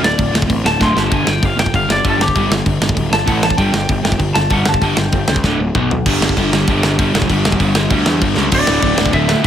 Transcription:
0.02 picked electric bass D1, overdriven electric guitar D2 A2, lead electric guitar D5, snare
0.18 picked electric bass D1, overdriven electric guitar D2 A2, kick, crash
0.33 picked electric bass D1, overdriven electric guitar D2 A2, snare
0.42 kick
0.49 picked electric bass A1, overdriven electric guitar D2 A2, kick, crash
0.64 picked electric bass D1, overdriven electric guitar D2 A2, lead electric guitar A5, snare
0.79 picked electric bass D1, overdriven electric guitar D2 A2 D3, lead electric guitar C6, kick, snare
0.94 picked electric bass G1, overdriven electric guitar G2 D3 G3, snare
0.98 lead electric guitar A5
1.09 picked electric bass G1, overdriven electric guitar G2 D3 G3, kick, crash
1.13 lead electric guitar G#5
1.25 picked electric bass G1, overdriven electric guitar G2 D3, lead electric guitar G5, snare
1.41 picked electric bass G1, overdriven electric guitar G2 D3, kick, crash
1.45 lead electric guitar F5
1.57 picked electric bass G1, overdriven electric guitar G2 D3, lead electric guitar G5, snare
1.66 kick
1.73 picked electric bass G1, overdriven electric guitar G2 D3, lead electric guitar F5, kick, crash
1.88 picked electric bass G1, overdriven electric guitar G2 D3, snare
1.92 lead electric guitar D5
2.04 picked electric bass G1, overdriven electric guitar G2 D3 G3, kick, crash
2.09 lead electric guitar A4
2.18 picked electric bass G1, overdriven electric guitar G2 D3, snare
2.22 lead electric guitar G4
2.28 kick
2.35 picked electric bass G1, overdriven electric guitar G2 D3 G3, kick, crash
2.49 picked electric bass G1, overdriven electric guitar G2 D3, snare
2.66 picked electric bass G1, overdriven electric guitar G2 D3, kick, crash
2.81 picked electric bass G1, overdriven electric guitar G2 D3, snare
2.89 kick
2.95 picked electric bass D1, overdriven electric guitar G2 D3, kick, crash
3.10 picked electric bass G1, overdriven electric guitar G2 D3, lead electric guitar A5, snare
3.26 picked electric bass A1, overdriven electric guitar A2 E3 A3, lead electric guitar F#5, kick, crash
3.42 overdriven electric guitar A2 E3, lead electric guitar A5, snare
3.50 kick
3.57 picked electric bass G1, overdriven electric guitar G2 D3 G3, lead electric guitar G5, kick, crash
3.72 picked electric bass G1, overdriven electric guitar G2 D3, snare
3.89 picked electric bass G1, overdriven electric guitar G2 D3, kick, crash
4.03 picked electric bass G1, overdriven electric guitar G2 D3, snare
4.12 kick
4.18 picked electric bass G1, overdriven electric guitar G2 D3, kick, crash
4.34 picked electric bass G1, overdriven electric guitar G2 D3, lead electric guitar A5, snare
4.50 picked electric bass G1, overdriven electric guitar G2 D3 G3, lead electric guitar F#5, kick, crash
4.66 picked electric bass G1, overdriven electric guitar G2 D3, lead electric guitar A5, snare
4.74 kick
4.81 picked electric bass G1, overdriven electric guitar G2 D3 G3, lead electric guitar G5, kick, crash
4.97 picked electric bass G1, overdriven electric guitar G2 D3, snare
5.12 picked electric bass G1, overdriven electric guitar G2 D3, kick, crash
5.28 picked electric bass C#2, overdriven electric guitar G2 D3, snare
5.36 kick
5.44 picked electric bass D1, overdriven electric guitar D2 A2 D3, kick, snare
5.58 picked electric bass D1, overdriven electric guitar D2 A2
5.75 picked electric bass B1, overdriven electric guitar B2 F#3 B3, kick, mid tom
5.91 overdriven electric guitar B2 F#3, floor tom
6.06 picked electric bass G1, overdriven electric guitar G2 D3 G3, kick, crash
6.21 picked electric bass G1, snare
6.29 kick
6.37 picked electric bass G1, overdriven electric guitar G2 D3 G3, kick, crash
6.53 overdriven electric guitar G2 D3 G3, snare
6.68 picked electric bass G1, overdriven electric guitar G2 D3 G3, kick, crash
6.83 picked electric bass G1, snare
6.99 picked electric bass G1, overdriven electric guitar G2 D3 G3, kick, crash
7.14 picked electric bass E1, overdriven electric guitar G2 D3 G3, snare
7.22 kick
7.30 picked electric bass G1, overdriven electric guitar G2 D3 G3, kick, crash
7.45 picked electric bass E1, snare
7.52 kick
7.60 picked electric bass G1, overdriven electric guitar G2 D3 G3, kick, crash
7.75 overdriven electric guitar G2 D3 G3, snare
7.90 picked electric bass D2, overdriven electric guitar G2 D3 G3, kick, crash
8.06 picked electric bass E2, snare
8.21 picked electric bass G1, overdriven electric guitar G2 D3 G3, kick, crash
8.35 picked electric bass C#2, overdriven electric guitar G2 D3 G3, snare
8.52 picked electric bass D1, overdriven electric guitar D2 A2 D3, lead electric guitar D5, kick, crash
8.67 picked electric bass D1, overdriven electric guitar D2 A2 D3, snare
8.82 picked electric bass D1, overdriven electric guitar D2 A2 D3, kick, crash
8.97 picked electric bass D1, overdriven electric guitar D2 A2 D3, snare
9.06 kick
9.13 picked electric bass D1, overdriven electric guitar D2 A2 D3, lead electric guitar E5, kick, crash
9.29 overdriven electric guitar D2 A2 D3, snare
9.43 overdriven electric guitar D2

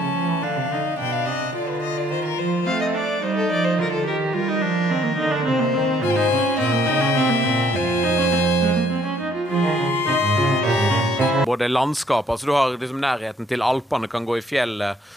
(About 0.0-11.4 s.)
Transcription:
Already playing: viola C#4, violin A5
0.01 cello C#3
0.14 cello F3
0.28 cello E3
0.42 cello D3, viola D4, violin F5
0.57 cello C3
0.71 cello D3, viola D#4
0.98 cello B2, viola D4, violin G5
1.12 violin F5
1.26 cello C3, violin D#5
1.55 cello D3, viola F4, violin D5
1.68 violin B4
1.82 violin D#5
1.98 violin D5
2.10 cello D#3, violin C5
2.25 violin A#4
2.39 cello F3, violin C5
2.66 cello A3, viola C4, violin F5
2.81 violin D#5
2.95 viola D4, violin D5
3.22 cello G3, viola D#4, violin C5
3.37 violin A4
3.50 cello F3, violin D5
3.64 violin C5
3.78 cello D3, viola F4, violin A#4
3.93 violin A4
4.06 cello D#3, viola G4, violin A#4
4.33 cello G3, viola F4, violin A#4
4.48 viola D#4
4.62 cello F3, viola D4
4.90 cello D#3, viola C4
5.03 viola A#3
5.16 cello D3, viola D#4
5.31 viola D4
5.45 cello C3, viola C4, violin C5
5.59 viola A#3
5.74 cello D#3, viola C4
6.01 cello G#2, viola F4, violin C5 G#5
6.10 violin G5
6.16 viola D#4, violin G#5
6.31 cello C3, viola C#4
6.58 cello A#2, viola C4, violin D#5 G5
6.72 viola A#3
6.86 cello C#3, viola D#4
7.01 viola C#4
7.15 cello C3, viola C4, violin E5
7.29 viola A#3
7.44 cello A#2, viola C4
7.73 cello F2, viola F4, violin C5 G#5
8.03 viola D#4
8.18 viola C#4
8.32 viola C4
8.61 viola G#3
8.75 viola A#3
8.91 viola C4
9.05 viola C#4
9.20 viola D#4
9.34 viola F4
9.49 cello F3, viola F4, violin G#4 C6
9.65 cello D#3
9.79 cello C#3
10.06 cello C3, viola D#4, violin D#5
10.22 cello G#2
10.35 cello C#3, viola F4
10.51 cello C3
10.62 cello A#2, viola G4, violin C#5 A#5
10.78 cello G#2
10.90 cello A#2, viola C#4
11.18 cello C3, viola E4, violin C5 G#5
11.33 cello C#3

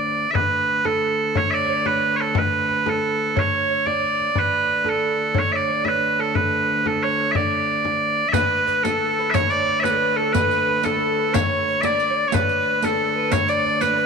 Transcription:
Already playing: viola da gamba D2, harp G4 A4 B4 D5, bagpipes D5
0.31 harp B4, bagpipes E5
0.35 viola da gamba D2, bagpipes B4, frame drum
0.69 frame drum
0.85 harp A4, bagpipes A4, frame drum
1.35 harp C#5, bagpipes C#5, frame drum
1.50 harp D5, bagpipes D5 E5
1.68 harp C#5, frame drum
1.86 bagpipes B4, harp B4, frame drum
2.16 bagpipes C#5
2.20 bagpipes A4
2.35 harp B4, bagpipes B4, frame drum
2.69 harp B4, frame drum
2.86 harp A4, bagpipes A4, frame drum
3.36 harp C#5, bagpipes C#5, frame drum
3.70 harp C#5
3.86 bagpipes D5, harp D5, frame drum
4.03 frame drum
4.20 frame drum
4.35 viola da gamba D2, harp B4, bagpipes B4, frame drum
4.68 frame drum
4.84 harp A4, frame drum
4.89 bagpipes A4
5.34 harp C#5, frame drum
5.39 bagpipes C#5
5.51 harp D5, bagpipes E5
5.55 bagpipes D5
5.69 harp C#5, frame drum
5.85 harp B4, bagpipes B4 E5, frame drum
6.19 harp A4, bagpipes A4
6.35 harp B4, bagpipes B4, frame drum
6.68 harp B4
6.86 harp A4, bagpipes A4, frame drum
7.03 bagpipes C#5, harp C#5
7.31 bagpipes E5, frame drum
7.36 harp D5, bagpipes D5
7.85 frame drum
8.28 viola da gamba D2, bagpipes E5
8.33 bagpipes B4, recorder B4, harp B4, riq, frame drum
8.67 recorder B4, frame drum
8.83 recorder A4, bagpipes A4, harp A4, riq, frame drum
9.19 harp B4
9.30 harp C#5, bagpipes C#5 E5, riq
9.35 recorder C#5, frame drum
9.50 bagpipes D5, recorder D5, harp D5, riq
9.68 frame drum
9.80 recorder B4, bagpipes B4 E5, harp C#5
9.84 harp B4, riq, frame drum
9.90 recorder A4
9.97 recorder B4
10.01 harp B4
10.16 recorder A4, bagpipes A4, harp A4
10.32 recorder B4, bagpipes B4, harp B4, riq, frame drum
10.51 riq
10.69 harp B4, frame drum
10.83 recorder A4, bagpipes A4, harp A4, riq, frame drum
11.18 harp B4
11.33 recorder C#5, harp C#5, bagpipes C#5, riq, frame drum
11.67 recorder C#5
11.81 recorder D5, harp D5, bagpipes D5 E5, riq, frame drum
12.00 riq
12.10 harp C#5
12.28 bagpipes C#5
12.32 viola da gamba D2, harp B4, recorder B4, bagpipes B4, riq, frame drum
12.49 riq
12.67 frame drum
12.82 harp A4, recorder A4, bagpipes A4, riq, frame drum
13.15 recorder B4, harp B4
13.31 recorder C#5, bagpipes C#5, harp C#5, riq, frame drum
13.48 recorder D5, harp D5, bagpipes D5, riq
13.66 frame drum
13.76 recorder C#5
13.81 recorder B4, harp B4, bagpipes B4, riq, frame drum
13.97 harp B4, recorder B4

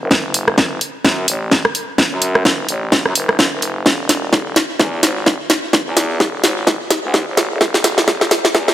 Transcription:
0.01 fm bass F#1
0.11 fm bass F#1, kick, snare
0.34 open hi-hat
0.48 cross-stick
0.58 fm bass F#1, kick, snare
0.81 open hi-hat
1.05 fm bass F#2, kick, snare
1.28 fm bass A1, open hi-hat
1.51 kick, snare
1.65 cross-stick
1.75 open hi-hat
1.98 kick, snare
2.12 fm bass F#2
2.22 open hi-hat
2.35 cross-stick
2.45 fm bass F#1, kick, snare
2.69 fm bass A1, open hi-hat
2.92 kick, snare
3.06 fm bass F#2, cross-stick
3.15 fm bass F#1, open hi-hat
3.29 cross-stick
3.39 fm bass F#1, kick, snare
3.52 fm bass F#1
3.62 open hi-hat
3.86 fm bass E1, kick, snare
4.09 snare, open hi-hat
4.33 fm bass E1, kick, snare
4.56 snare, open hi-hat
4.80 fm bass E2, kick, snare
5.03 fm bass G#1, snare, open hi-hat
5.26 kick, snare
5.50 snare, open hi-hat
5.73 kick, snare
5.87 fm bass E2
5.97 snare, open hi-hat
6.20 fm bass E1, kick, snare
6.44 fm bass G#1, snare, open hi-hat
6.67 kick, snare
6.90 snare, open hi-hat
7.04 fm bass D2
7.14 kick, snare
7.28 fm bass G#1
7.37 snare, open hi-hat
7.51 fm bass E1
7.61 fm bass E1, kick, snare
7.74 snare
7.84 snare, open hi-hat
7.98 snare
8.08 fm bass E1, kick, snare
8.21 snare
8.31 snare, open hi-hat
8.45 snare
8.55 fm bass E2, kick, snare
8.68 snare

